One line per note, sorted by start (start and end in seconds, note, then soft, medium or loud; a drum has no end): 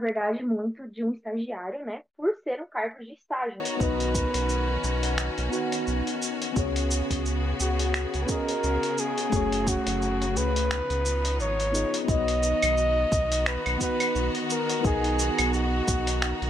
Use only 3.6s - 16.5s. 3.60 6.52 D#3 medium
3.60 3.75 B3 medium
3.60 3.78 B3 medium
3.60 3.76 D#4 medium
3.60 3.77 F#4 medium
3.60 10.66 F#4 medium
3.60 3.78 A#4 medium
3.60 3.84 C#5 loud
3.60 3.78 F#5 medium
3.60 6.52 A#5 medium
3.65 closed hi-hat medium
3.65 shaker soft
3.77 4.26 B1 medium
3.77 5.48 B3 medium
3.77 6.54 C#4 medium
3.77 5.48 D#4 medium
3.77 5.49 F#4 medium
3.77 kick loud
3.77 shaker soft
3.82 5.50 B4 medium
3.82 5.88 B4 medium
3.82 5.51 D#5 loud
4.00 closed hi-hat soft
4.00 shaker soft
4.15 kick loud
4.15 shaker medium
4.34 4.78 B1 medium
4.34 closed hi-hat medium
4.34 shaker soft
4.49 shaker soft
4.84 5.30 B1 loud
4.84 shaker medium
5.03 closed hi-hat medium
5.03 shaker soft
5.18 finger snap medium
5.18 shaker soft
5.38 5.49 B1 loud
5.38 closed hi-hat soft
5.38 shaker soft
5.49 6.51 B3 medium
5.49 6.52 D#4 medium
5.49 6.53 F#4 medium
5.49 shaker medium
5.54 6.53 B4 medium
5.54 6.54 F#5 medium
5.72 closed hi-hat medium
5.72 shaker soft
5.87 6.02 B1 medium
5.87 shaker soft
6.07 closed hi-hat soft
6.07 shaker soft
6.22 shaker medium
6.42 closed hi-hat medium
6.42 shaker soft
6.53 7.02 C#2 medium
6.53 12.04 C#3 medium
6.53 8.23 B3 medium
6.53 9.29 B3 medium
6.53 8.24 C#4 medium
6.53 8.25 F#4 medium
6.53 10.66 G#4 medium
6.53 kick loud
6.53 shaker soft
6.57 8.26 G#4 medium
6.57 8.27 C#5 loud
6.76 closed hi-hat soft
6.76 shaker soft
6.91 shaker medium
7.10 7.54 C#2 loud
7.10 kick medium
7.10 closed hi-hat medium
7.10 shaker soft
7.26 shaker soft
7.60 8.06 C#2 medium
7.60 8.25 F#4 medium
7.60 shaker medium
7.79 closed hi-hat medium
7.79 shaker soft
7.94 finger snap medium
7.94 shaker soft
8.14 8.25 C#2 medium
8.14 closed hi-hat soft
8.14 shaker soft
8.24 9.27 B3 medium
8.24 9.28 C#4 medium
8.24 8.32 B4 medium
8.28 9.29 F#4 medium
8.28 9.29 G#4 medium
8.28 9.01 A#4 loud
8.28 9.30 D#5 loud
8.28 kick loud
8.28 shaker medium
8.49 closed hi-hat medium
8.49 shaker soft
8.63 8.78 C#2 medium
8.63 shaker soft
8.83 closed hi-hat soft
8.83 shaker soft
8.98 9.70 G#4 loud
8.98 shaker medium
9.18 closed hi-hat medium
9.18 shaker soft
9.30 9.78 F#1 medium
9.30 10.67 A3 medium
9.30 10.69 A3 medium
9.30 10.68 C#4 medium
9.30 10.69 F#4 medium
9.30 kick loud
9.30 shaker soft
9.34 10.70 G#4 medium
9.34 10.70 C#5 loud
9.52 closed hi-hat soft
9.52 shaker soft
9.67 10.39 F#4 loud
9.67 kick medium
9.67 shaker medium
9.87 10.37 F#1 medium
9.87 closed hi-hat medium
9.87 shaker soft
10.02 shaker soft
10.22 closed hi-hat soft
10.22 shaker soft
10.36 10.82 C#2 medium
10.36 11.40 B4 loud
10.36 shaker medium
10.56 closed hi-hat medium
10.56 shaker soft
10.71 12.07 F3 medium
10.71 12.07 B3 medium
10.71 12.07 D#4 medium
10.71 finger snap medium
10.71 shaker soft
10.90 11.41 C#2 loud
10.90 closed hi-hat soft
10.90 shaker soft
11.05 shaker medium
11.25 closed hi-hat medium
11.25 shaker soft
11.39 11.85 G#1 medium
11.39 12.05 C#5 loud
11.39 shaker soft
11.60 closed hi-hat soft
11.60 shaker soft
11.72 12.03 B3 medium
11.72 12.04 D#4 medium
11.72 12.05 F4 medium
11.72 12.05 G#4 medium
11.72 12.05 D#5 medium
11.72 shaker medium
11.94 closed hi-hat medium
11.94 shaker soft
12.05 12.54 B1 medium
12.05 13.75 B3 medium
12.05 13.76 D#4 medium
12.05 13.77 F#4 medium
12.05 16.50 F#4 medium
12.05 16.50 A#5 medium
12.05 kick loud
12.09 16.50 D#3 medium
12.09 16.50 B3 medium
12.09 13.78 B4 medium
12.09 13.49 D#5 loud
12.09 13.79 D#5 loud
12.09 shaker soft
12.28 closed hi-hat soft
12.43 shaker medium
12.63 13.06 B1 medium
12.63 closed hi-hat medium
12.63 claves medium
12.63 shaker soft
12.77 shaker soft
13.12 13.58 B1 medium
13.12 kick loud
13.12 shaker medium
13.32 closed hi-hat medium
13.32 shaker soft
13.46 13.81 B4 loud
13.46 finger snap medium
13.46 shaker soft
13.66 13.77 B1 loud
13.66 closed hi-hat soft
13.66 claves medium
13.78 14.79 B3 medium
13.78 14.80 D#4 medium
13.78 14.80 F#4 medium
13.78 kick medium
13.78 shaker medium
13.83 14.34 B4 loud
13.83 14.82 F#5 loud
14.00 closed hi-hat medium
14.00 claves medium
14.00 shaker soft
14.15 14.30 B1 medium
14.15 shaker soft
14.35 closed hi-hat soft
14.50 14.83 A#4 medium
14.50 shaker medium
14.70 closed hi-hat medium
14.70 shaker soft
14.81 15.30 B1 medium
14.81 16.50 B3 medium
14.81 16.50 D#4 medium
14.81 16.50 F#4 medium
14.81 kick loud
14.81 shaker soft
14.86 15.50 G#4 loud
14.86 16.50 A#4 medium
14.86 16.50 D#5 loud
15.04 closed hi-hat soft
15.19 shaker medium
15.39 15.82 B1 loud
15.39 closed hi-hat medium
15.39 claves medium
15.39 shaker soft
15.53 16.50 F#4 loud
15.53 shaker soft
15.88 16.34 B1 loud
15.88 kick loud
15.88 shaker medium
16.07 closed hi-hat medium
16.07 shaker soft
16.22 finger snap medium
16.22 shaker soft
16.42 16.50 B1 loud
16.42 closed hi-hat soft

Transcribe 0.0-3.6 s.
verdade, muito de um estagiário, né? Por ser um cargo de estágio,